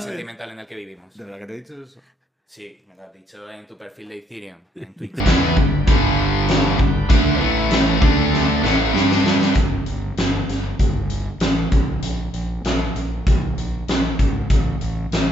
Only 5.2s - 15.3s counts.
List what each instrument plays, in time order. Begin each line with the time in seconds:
Already playing: tonewheel organ B3 D4 G4 B4
5.26 fingered electric bass E2, overdriven electric guitar E3 B3 E4, kick, snare, closed hi-hat
5.57 fingered electric bass G1, overdriven electric guitar G2 D3, kick
5.87 fingered electric bass G1, overdriven electric guitar G2 D3 G3, kick, closed hi-hat
6.47 tonewheel organ B3 D4 G4 B4, snare, closed hi-hat
6.79 fingered electric bass G1, overdriven electric guitar G2 D3, kick
7.09 fingered electric bass D2, overdriven electric guitar D3 A3 D4, kick, closed hi-hat
7.40 fingered electric bass A1, overdriven electric guitar A2 E3 A3, tonewheel organ A3 E4 A4 E5
7.71 snare, closed hi-hat
8.00 fingered electric bass D2, overdriven electric guitar D3 A3 D4, tonewheel organ A3 D4 A4 D5, kick
8.34 snare
8.63 fingered electric bass A1, overdriven electric guitar A2 E3 A3, tonewheel organ B3 D4 G4 B4, snare
8.93 fingered electric bass G2, overdriven electric guitar G3 D4 G4, snare
9.11 snare
9.26 snare
9.41 snare
9.55 fingered electric bass G1, kick, closed hi-hat
9.86 fingered electric bass G1, closed hi-hat
10.17 fingered electric bass G1, snare, closed hi-hat
10.48 fingered electric bass G1, snare, closed hi-hat
10.79 fingered electric bass G1, kick, closed hi-hat
11.10 closed hi-hat
11.40 fingered electric bass A1, snare, closed hi-hat
11.72 fingered electric bass A#1, kick, closed hi-hat
12.02 fingered electric bass A#1, closed hi-hat
12.33 fingered electric bass A#1, closed hi-hat
12.64 fingered electric bass A#1, snare, closed hi-hat
12.95 fingered electric bass A#1, closed hi-hat
13.26 fingered electric bass A#1, kick, closed hi-hat
13.57 fingered electric bass A#1, closed hi-hat
13.88 fingered electric bass A#1, snare, closed hi-hat
14.19 fingered electric bass G#1, kick, closed hi-hat
14.50 fingered electric bass A1, kick, closed hi-hat
14.81 fingered electric bass A1, closed hi-hat
15.11 fingered electric bass A1, snare, closed hi-hat